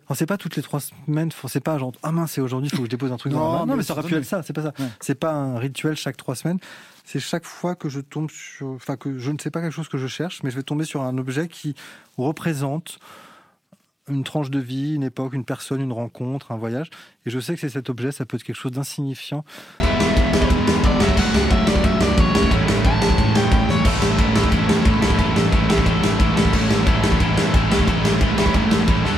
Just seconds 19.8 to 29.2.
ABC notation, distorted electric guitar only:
X:1
M:4/4
L:1/8
Q:1/4=179
K:A
V:1 name="Distorted electric guitar"
[E,G,B,E]6- [E,G,B,E] [F,A,CF]- | [F,A,CF]6- [F,A,CF] z | [A,,E,A,CE]8 | [A,,E,A,CEA]2 [A,,E,A,CEA] [A,,E,A,CEA] [A,,E,A,CEA]2 [A,,E,A,CEA] [A,,E,A,CEA] |
[A,,E,A,CEA]2 [A,,E,A,CEA] [A,,E,A,CEA] [A,,E,A,CEA]2 [A,,E,A,CEA] [A,,E,A,CEA] | [A,,E,A,CEA]2 [A,,E,A,CEA] [A,,E,A,CEA] [A,,E,A,CEA]2 [A,,E,A,CEA] [A,,E,A,CEA] | [A,,E,A,CEA]2 [A,,E,A,CEA] [A,,E,A,CEA] [A,,E,A,CEA]2 [A,,E,A,CEA] [D,A,DFA] |]